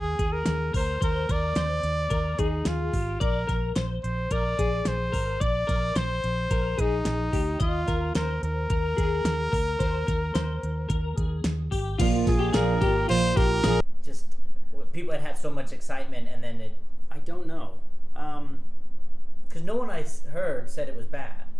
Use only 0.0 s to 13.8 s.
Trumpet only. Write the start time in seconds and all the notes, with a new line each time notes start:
Already playing: G#4
0.33 A#4
0.75 C5
1.03 A#4
1.31 D5
2.39 D#4
2.67 F4
3.21 A#4
4.03 C5
4.32 D5
4.88 C5
5.42 D5
5.98 C5
6.80 D#4
7.61 F4
8.16 A#4
8.44 A#4
12.27 G#4
12.55 A#4
13.10 C5
13.37 A#4